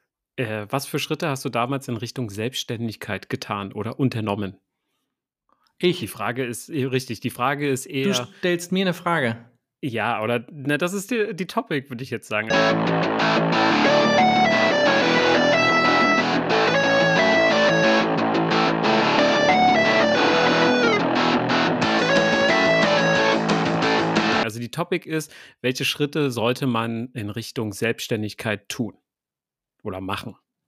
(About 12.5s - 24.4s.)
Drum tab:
HH |----------------|----------------|----------------|----------------|
SD |----------------|----------------|----------------|----------------|
BD |----------------|----------------|----------------|----------------|

HH |----------------|----------------|----------------|o-o-o-o-o-o-o-o-|
SD |----------------|----------------|----------------|----o-------o---|
BD |----------------|----------------|----------------|o-----ooo-o-----|

HH |o-o-o-o-o-o-o-o-|
SD |----o-------o---|
BD |o-----ooo-o---o-|